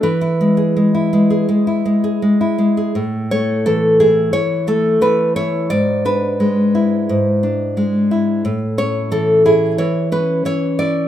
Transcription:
\new Staff \with { instrumentName = "Nylon-string guitar" } { \time 4/4 \key a \major \tempo 4 = 88 << { b'2. r4 | r8 cis''8 a'8 gis'8 cis''8 a'8 b'8 cis''8 | d''8 b'2.~ b'8 | r8 cis''8 a'8 gis'8 cis''8 b'8 cis''8 d''8 | } \\ { e16 e'16 gis16 gis'16 gis16 e'16 gis16 gis'16 gis16 e'16 gis16 gis'16 gis16 e'16 gis16 gis'16 | a,8 a8 e8 e'8 e8 a8 e8 e'8 | gis,8 d'8 gis8 e'8 gis,8 d'8 gis8 e'8 | a,8 cis'8 e8 e'8 e8 cis'8 e8 e'8 | } >> }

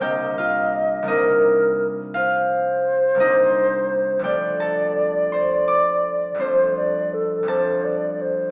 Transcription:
<<
  \new Staff \with { instrumentName = "Alto flute" } { \time 12/8 \key c \dorian \tempo 4. = 56 ees''4. bes'4 r8 c''2. | d''2. c''8 d''8 a'8 c''8 d''8 c''8 | }
  \new Staff \with { instrumentName = "Harp" } { \time 12/8 \key c \dorian <g' bes' g'' bes''>8 <f' f''>4 <ees' ees''>4. <f' f''>4. <ees' ees''>4. | <g' g''>8 <a' a''>4 <c'' c'''>8 <d'' d'''>4 <c'' c'''>4. <a' a''>4. | }
  \new Staff \with { instrumentName = "Harp" } { \time 12/8 \key c \dorian <c, g bes c' d'>4. <c, g bes c' d'>2. <c, g bes c' d'>4. | <f, g a c' d'>2. <f, g a c' d'>4. <f, g a c' d'>4. | }
>>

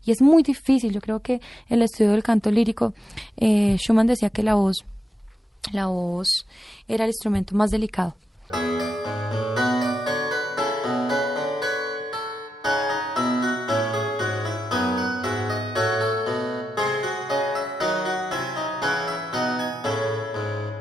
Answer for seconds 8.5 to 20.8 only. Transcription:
<<
  \new Staff \with { instrumentName = "Harpsichord" } { \time 4/4 \key a \major \tempo 4 = 58 << { e''16 d''8. b'16 d''16 cis''16 b'16 a'8 b'8 cis''4 | \key cis \minor fis''8 e''4. gis''16 fis''16 e''16 dis''16 cis''4 | bis'8 dis''16 e''16 fis''8 gis''8 fis''16 e''16 fis''16 gis''4~ gis''16 | } \\ { gis'4 fis'4 e'4 b'8 a'8 | cis'16 dis'16 e'16 fis'16 e'16 gis'16 fis'16 e'16 dis'8 fis'8 fis'16 a'8. | gis'16 fis'8. dis'16 fis'16 e'16 dis'16 cis'8 dis'8 e'4 | } >> }
  \new Staff \with { instrumentName = "Harpsichord" } { \clef bass \time 4/4 \key a \major << { r1 | \key cis \minor dis'4 cis'4 b4 a4 | gis4 fis4 e4 cis4 | } \\ { e,8 gis,16 a,16 b,8 d8 cis16 b,16 cis16 d4~ d16 | cis8 b,8 a,8 gis,8 fis,8 gis,8 a,8 b,8 | bis,8 cis8 dis8 bis,8 cis8 b,8 a,8 gis,8 | } >> }
>>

